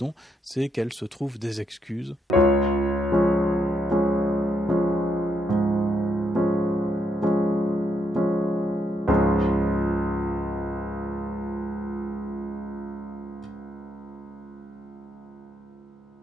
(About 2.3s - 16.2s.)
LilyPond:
\new Staff \with { instrumentName = "Grand piano" } { \clef bass \time 4/4 \key des \major \tempo 4 = 34 << { <f' des''>2. r4 | <des, aes, f aes des' f'>1 | } \\ { des,8 <f aes des'>8 <f aes des'>8 <f aes des'>8 aes,8 <f aes des'>8 <f aes des'>8 <f aes des'>8 | r1 | } >> }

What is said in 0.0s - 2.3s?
don, c'est qu'elle se trouve des excuses